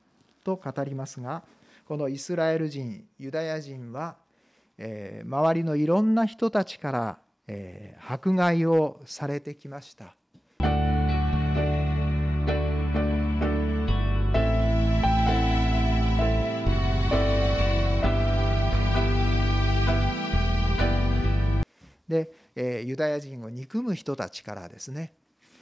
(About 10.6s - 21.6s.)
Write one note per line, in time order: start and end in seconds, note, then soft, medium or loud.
10.60 11.28 D2 medium
10.60 14.31 D3 medium
10.60 14.35 D3 medium
10.60 14.31 F#3 medium
10.60 10.72 G3 soft
10.60 14.31 A3 medium
10.60 11.51 A3 medium
10.60 11.09 D4 soft
10.60 10.72 E4 medium
10.60 12.46 F#4 medium
10.60 11.98 F#5 medium
10.64 11.98 A2 medium
10.64 11.51 D4 medium
10.64 11.51 F#4 medium
10.64 11.52 D5 medium
11.09 12.47 A3 medium
11.09 11.54 D4 medium
11.09 12.48 F#4 medium
11.33 13.85 D2 medium
11.55 12.43 A3 medium
11.55 12.47 D4 medium
11.55 12.44 D4 medium
11.55 12.44 F#4 medium
11.55 12.44 D5 medium
12.47 12.92 A3 medium
12.47 15.27 A3 medium
12.47 12.92 D4 medium
12.47 14.44 D4 soft
12.47 14.33 E4 medium
12.47 12.92 F#4 medium
12.47 13.87 F#4 medium
12.47 12.93 D5 medium
12.94 13.39 A3 medium
12.94 13.39 D4 medium
12.94 13.39 F#4 medium
12.94 13.40 D5 medium
13.41 14.30 A3 medium
13.41 14.30 D4 medium
13.41 14.30 F#4 medium
13.41 14.31 A4 medium
13.88 14.32 G1 medium
13.88 14.35 F#4 medium
14.34 15.01 A1 medium
14.34 15.70 A2 medium
14.34 18.04 A2 medium
14.34 18.00 C3 medium
14.34 15.70 E3 medium
14.34 21.63 E3 medium
14.34 16.18 A3 medium
14.34 15.23 C4 medium
14.34 15.23 E4 medium
14.34 18.00 E4 medium
14.34 16.63 E4 medium
14.34 15.23 A4 medium
14.34 15.28 A4 medium
14.34 15.06 E5 medium
14.34 15.23 E5 medium
14.34 16.63 E5 medium
15.03 16.39 A1 medium
15.03 15.28 G5 medium
15.26 16.15 C4 medium
15.26 17.11 C4 medium
15.26 16.15 E4 medium
15.26 17.58 E4 medium
15.26 16.16 A4 medium
15.26 18.04 A4 medium
15.26 16.16 E5 medium
15.26 16.22 F#5 medium
16.19 21.63 G3 medium
16.19 17.08 C4 medium
16.19 17.08 E4 medium
16.19 17.08 A4 medium
16.19 17.14 E5 medium
16.19 17.08 E5 medium
16.66 17.09 F#1 medium
16.66 18.01 F#4 medium
16.66 18.01 F#5 medium
17.11 17.55 G1 medium
17.11 17.99 C4 medium
17.11 18.13 C4 medium
17.11 17.99 E4 medium
17.11 17.99 A4 medium
17.11 18.06 D5 medium
17.11 18.00 E5 medium
17.58 18.01 F#1 medium
17.58 18.96 E4 medium
18.03 18.68 G1 medium
18.03 19.37 G2 medium
18.03 19.38 G3 medium
18.03 21.63 G3 medium
18.03 18.90 B3 medium
18.03 19.85 B3 medium
18.03 18.91 E4 medium
18.03 21.63 G4 medium
18.03 18.91 G4 medium
18.03 21.63 G4 medium
18.03 18.96 G4 medium
18.03 20.74 E5 medium
18.03 18.91 E5 medium
18.03 21.63 G5 medium
18.72 20.06 G1 medium
18.94 19.82 B3 medium
18.94 20.78 B3 medium
18.94 19.83 E4 medium
18.94 21.24 E4 medium
18.94 19.83 G4 medium
18.94 21.63 G4 medium
18.94 19.83 E5 medium
19.87 21.63 A3 medium
19.87 20.74 B3 medium
19.87 20.74 E4 medium
19.87 20.74 G4 medium
19.87 20.74 E5 medium
20.33 20.75 E1 medium
20.78 21.21 F#1 medium
20.78 21.63 B3 medium
20.78 21.63 E4 medium
20.78 21.63 G4 medium
20.78 21.63 D5 medium
21.24 21.63 G1 medium
21.24 21.63 E4 medium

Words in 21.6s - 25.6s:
で、えー、ユダヤ人を憎む人たちからですね。